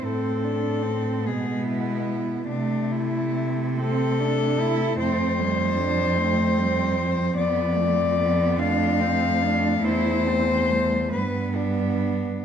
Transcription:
X:1
M:6/8
L:1/8
Q:3/8=49
K:Flyd
V:1 name="Cello"
A3 ^G E2 | D E2 A3 | c6 | d3 f3 |
c3 B D2 |]
V:2 name="Cello"
C D C B,3 | A,3 C D E | C A, D C3 | B, A, B, D C D |
E C G, B,3 |]
V:3 name="Cello" clef=bass
C3 ^G,3 | A,3 A,3 | A, G, F, A, G, F,- | F,3 A,3- |
A,3 G,3 |]
V:4 name="Cello" clef=bass
A,,3 B,,3 | C,6 | F,,6 | F,,6 |
E,,3 G,,3 |]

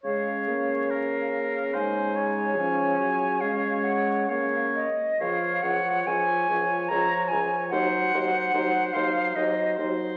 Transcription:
X:1
M:3/4
L:1/8
Q:1/4=72
K:Db
V:1 name="Flute"
f2 f2 a2 | a2 f g f e | f g a2 b a | g3 f e z |]
V:2 name="Oboe"
d2 B2 c d- | d4 d z | d d d d d d | c c c c c c |]
V:3 name="Clarinet"
D4 E2 | D2 D2 D z | F F F F F F | E E E E E E |]
V:4 name="French horn" clef=bass
A, B,3 A,2 | F, G, A,2 B, z | F, F, F, F, F, F, | G, G, G, G, G, G, |]
V:5 name="Bassoon" clef=bass
D,6- | D,4- D, z | D,, D,, D,, D,, D,, D,, | E,, E,, E,, E,, E,, E,, |]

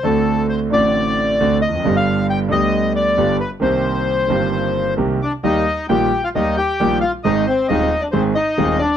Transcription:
X:1
M:4/4
L:1/16
Q:1/4=134
K:Cm
V:1 name="Bandoneon"
=A4 c2 d8 e2- | e f3 g2 e4 d4 =B2 | c12 z2 [Dd]2 | [K:Eb] [Ee]4 [Gg]3 [Ff] [Ee]2 [Gg]4 [Ff]2 |
[Ee]2 [Cc]2 [Ee]3 [Dd] [Cc]2 [Ee]4 [Dd]2 |]
V:2 name="Grand piano" clef=bass
[D,,D,=A,C^F]6 [=A,,,=A,,D,A,CF]6 [D,,D,A,CF]2 z/2 =E,,/2 =F,,/2 ^F,,/2 | [G,,,G,,D,G,=B,G]6 [D,,D,G,B,G]6 [G,,,G,,D,G,B,G]2 z2 | [C,,C,E,B,CG]6 [G,,,G,,E,B,CG]6 [C,,C,E,B,CG]2 z2 | [K:Eb] [E,,E,G,B,G]2 z2 [B,,,B,,E,G,B,G]2 z2 [E,,E,G,B,G]2 z2 [B,,,B,,E,G,B,G]2 z2 |
[A,,,A,,E,A,CA]2 z2 [E,,,E,,E,A,CA]2 z2 [A,,,A,,E,A,CA]2 z2 [E,,,E,,E,A,CA]2 z2 |]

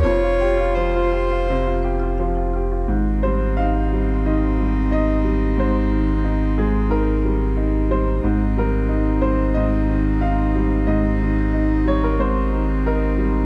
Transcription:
X:1
M:4/4
L:1/16
Q:1/4=90
K:Ab
V:1 name="Marimba"
F z g F g c F z F f c F f g F z | z16 | z16 | z16 |
z16 |]
V:2 name="Violin"
d4 c8 z4 | E16- | E16 | E16- |
E16 |]
V:3 name="Grand piano"
z16 | z2 c2 f4 e4 e4 | c6 A2 B6 c2 | z2 B4 c2 e4 f4 |
e6 d B c4 B4 |]
V:4 name="Grand piano" clef=bass
F,, F G F F, F G F C, F G F F, F G F | A,,2 G,2 E2 G,2 E,2 G,2 E2 G,2 | A,,2 E,2 E2 A,2 E,2 G,2 E2 G,2 | A,,2 G,2 E2 G,2 A,,2 E,2 E2 G,2 |
A,,2 E,2 E2 G,2 A,,2 E,2 E2 G,2 |]
V:5 name="Cello"
F12- F2 z2 | C16- | C16 | C16- |
C16 |]
V:6 name="Sub bass" clef=bass
F,,,16 | A,,,16- | A,,,16 | A,,,16- |
A,,,16 |]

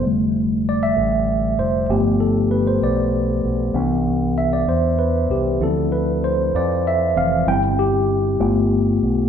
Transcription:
X:1
M:6/8
L:1/16
Q:3/8=65
K:C
V:1 name="Tine electric piano"
z4 d e4- e c2 | G2 A2 B c d4 z2 | z4 e d c2 B2 G2 | A2 B2 c2 d2 e2 f2 |
g2 G6 z4 |]
V:2 name="Tine electric piano"
[D,G,A,]12 | [F,A,B,]2 z8 z2 | [E,B,D]2 z8 z2 | [F,CE]6 z4 [E,F,C]2 |
[G,CE]2 z4 [A,B,F]6 |]
V:3 name="Fingered electric bass" clef=bass
F,,,6 A,,,4 F,,,2 | G,,,6 B,,,4 B,,,2 | C,,6 E,,4 C,,2 | D,,6 F,,4 F,,,2 |
G,,,6 G,,,4 B,,,2 |]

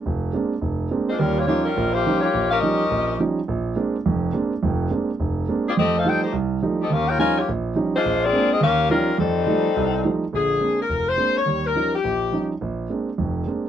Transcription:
X:1
M:4/4
L:1/8
Q:"Swing" 1/4=210
K:Eblyd
V:1 name="Saxophone section"
z6 z [_A,DFc] | [G,_DFB] [B,FG_d] [B,FGd] [G,DFB]2 [B,FGc]2 [B,FGd]- | [B,FG_d] [_DGBf] [DGBe]4 z2 | z8 |
z6 z [CF_Ad] | [CGAe] [EAcf] [EAcg] [A,EGc] z3 [CGAe] | [_DGBf] [FB_dg] [FBd_a] [B,FGd] z3 [_A,=DFc]- | [_A,DFc] [CF_Ad]2 [CFAe] [_DGBf]2 [G,DFB]2 |
[G,CEA]6- [G,CEA] z | [K:Bbmix] A3 B2 c2 _d- | _d B2 G4 z | z8 |]
V:2 name="Grand piano" clef=bass
F,,,2 [_A,B,CD] z F,,,2 [A,B,CD] z | [E,,G,]2 [F,G,_DE] z B,,,2 [F,G,DE] z | B,,,2 [F,G,_DE] z B,,,2 [F,G,DE] z | B,,,2 [_A,B,CD] z [F,,,F,,]2 [A,B,CD] z |
[F,,,F,,]2 [_A,B,CD] z F,,,2 [A,B,CD] z | [F,,A,]2 [F,G,A,E] z C,,2 [F,G,A,E] z | E,,2 [F,G,_DE] z B,,,2 [F,G,DE] z | B,,,2 [_A,B,CD] z E,,2 [F,G,_DE] z |
F,,2 [F,G,A,E] z C,,2 [F,G,A,E] z | [K:Bbmix] [B,,,D,]2 [A,B,CD] z F,,,2 [A,B,CD] z | [E,,G,]2 [F,G,_DE] z B,,,2 [F,G,DE] z | B,,,2 [A,B,CD] z [F,,,F,,]2 [A,B,CD] z |]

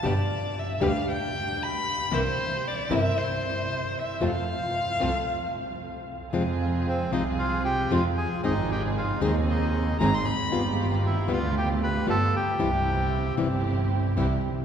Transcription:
X:1
M:4/4
L:1/16
Q:1/4=115
K:F
V:1 name="Violin"
d4 e2 f2 g4 =b4 | c4 d2 e2 c6 e2 | f12 z4 | [K:Fm] z16 |
z12 b c' =b2- | =b3 z12 z | z16 |]
V:2 name="Bandoneon"
z16 | z16 | z16 | [K:Fm] z4 C2 E2 F2 G2 F2 A2 |
E2 G2 F2 E2 E4 z4 | z4 =E2 F2 G2 =B2 =A2 G2- | G6 z8 z2 |]
V:3 name="String section"
[DG=B]2 z4 [DGB]2 z8 | [CEB]2 z4 [CEB]2 z8 | [CFA]2 z4 [CFA]2 z8 | [K:Fm] [CFA]6 [CFA]6 [CFA]2 z2 |
[CEA]6 [CEA]6 [CEA]2 z2 | [=B,FG]6 [B,FG]6 [B,FG]2 z2 | [C=EG]6 [CEG]6 [CEG]2 z2 |]
V:4 name="Nylon-string guitar"
[=B,,D,G,=B,G]2 z4 [B,,D,G,B,G]2 z8 | [C,E,B,CE]2 z4 [C,E,B,CE]2 z8 | [C,F,A,CF]2 z4 [C,F,A,CF]2 z8 | [K:Fm] [C,F,A,CF]2 z4 [C,F,A,CF]2 z4 [C,F,A,CF]2 z2 |
[E,A,CEA]2 z4 [E,A,CEA]2 z4 [E,A,CEA]2 z2 | [G,=B,F]2 z4 [G,B,F]2 z4 [G,B,F]2 z2 | [C,=E,G,C=E]2 z4 [C,E,G,CE]2 z4 [C,E,G,CE]2 z2 |]
V:5 name="Double bass" clef=bass
G,,,2 z4 D,,2 z8 | C,,2 z4 G,,,2 z8 | F,,2 z4 C,,2 z8 | [K:Fm] F,,6 C,,6 F,,2 z2 |
A,,,6 E,,6 A,,,2 z2 | G,,,6 =D,,6 G,,,2 z2 | C,,6 G,,,6 C,,2 z2 |]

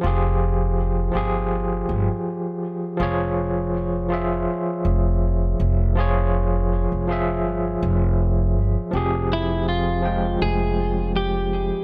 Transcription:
X:1
M:4/4
L:1/16
Q:"Swing 16ths" 1/4=81
K:Fm
V:1 name="Clean electric guitar"
z16 | z16 | z16 | z2 =E2 F4 A4 G4 |]
V:2 name="Tine electric piano"
[F,FGA]6 [F,FGA]8- [F,FGA]2 | [F,FAd]6 [F,FA=e]8- [F,FAe]2 | [F,FAd]6 [F,FA=e]8- [F,FAe]2 | [F,CGA]6 [F,A,Fg]8- [F,A,Fg]2 |]
V:3 name="Upright bass" clef=bass
F,,,6 G,,,4 G,,, z4 z | F,,,8 z2 F,,,4 F,,,2- | F,,,4- F,,, F,,,3 G,,,2 F,,,4 G,,, z | F,,,8 F,,,6- F,,, z |]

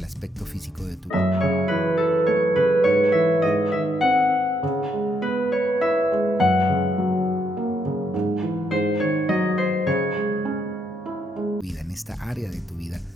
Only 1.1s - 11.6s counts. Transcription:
X:1
M:3/4
L:1/16
Q:1/4=103
K:C#m
V:1 name="Harp"
e2 c2 B2 A2 c2 B2 | c2 e2 d2 e2 f3 z | z4 B2 c2 e4 | f8- f2 z2 |
z4 ^B2 c2 d2 B2 | c8 z4 |]
V:2 name="Felt piano" clef=bass
F,,2 C,2 E,4 A,2 C,2 | G,,2 E,2 G,,2 D,2 ^B,4 | C,2 G,2 B,4 E2 G,2 | F,,2 C,2 F,4 ^A,2 C,2 |
G,,2 E,2 G,,2 D,2 F,4 | C,2 G,2 C4 E2 G,2 |]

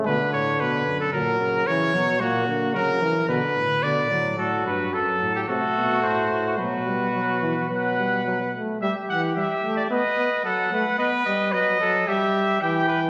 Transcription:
X:1
M:4/4
L:1/16
Q:1/4=111
K:Bm
V:1 name="Trumpet"
z16 | z16 | [K:Em] A2 B2 A3 G A4 c4 | B8 f6 z2 |
e2 f2 e3 d ^d4 f4 | B4 ^d4 e4 g4 |]
V:2 name="Trumpet"
B2 c2 B3 A ^A4 c4 | F4 ^A4 B4 d4 | [K:Em] F4 A4 F8 | F8 B6 z2 |
G8 B4 A2 B2 | ^d2 d2 B2 A2 G4 G2 B2 |]
V:3 name="Trombone" clef=bass
D,8 F,4 E,2 F,2 | ^A,2 A,2 F,2 E,2 D,2 z2 D,2 F,2 | [K:Em] F,8 A,8 | F,2 G,2 F,2 E,2 F,2 G,2 F,2 A,2 |
G,2 E,2 G,2 A,2 B,2 B,2 F,2 A,2 | B,2 G,2 F,2 F,2 G,4 E,4 |]
V:4 name="Bass trombone" clef=bass
B,,2 A,,2 B,,2 F,,2 ^A,,2 C,2 C,2 B,,2 | ^A,,2 D,2 C,2 C,2 B,,2 =A,,2 B,,2 A,,2 | [K:Em] A,,2 G,,2 F,,2 A,,2 C,2 B,,2 A,,2 A,,2 | B,,8 B,,6 z2 |
z16 | z16 |]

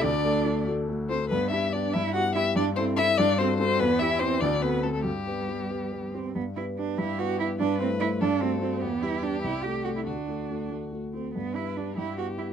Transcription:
X:1
M:6/8
L:1/16
Q:3/8=96
K:G
V:1 name="Violin"
d6 z4 c2 | B2 e2 d2 e2 f2 e2 | d2 c2 e2 d2 c2 c2 | B2 e2 c2 d2 B2 A A |
G8- G2 z2 | z6 G6 | B6 A6 | G12 |
F8- F z3 | B6 G6 |]
V:2 name="Grand piano"
D,,2 [A,FA]2 [A,FA]2 [A,FA]2 [A,FA]2 [A,FA]2 | G,,2 [B,DG]2 [B,DG]2 G,,2 [B,EG]2 [B,EG]2 | G,,2 [CEA]2 [CEA]2 G,,2 [CFA]2 [CFA]2 | E,,2 [B,EG]2 [B,EG]2 D,,2 [CFA]2 [CFA]2 |
G,,2 [B,GB]2 [B,GB]2 [B,GB]2 [B,GB]2 [B,GB]2 | G,,2 [B,GB]2 [B,GB]2 G,,2 [B,EB]2 [B,EB]2 | G,,2 [A,Ec]2 [A,Ec]2 G,,2 [A,Fc]2 [A,Fc]2 | E,,2 [G,GB]2 [G,GB]2 C,,2 [A,GA]2 [A,GA]2 |
D,,2 [A,FA]2 [A,FA]2 [A,FA]2 [A,FA]2 [A,FA]2 | G,,2 [B,DG]2 [B,DG]2 G,,2 [B,EG]2 [B,EG]2 |]
V:3 name="Cello"
D6 z4 C2 | B,2 E2 D2 E2 F2 E2 | D2 C2 E2 D2 C2 C2 | B,2 E2 C2 D2 B,2 A, A, |
G,8- G,2 C2 | B,2 E2 D2 E2 F2 E2 | D2 C2 E2 D2 C2 C2 | B,2 E2 D2 E2 G2 F E |
D6 z4 C2 | B,2 E2 D2 E2 F2 E2 |]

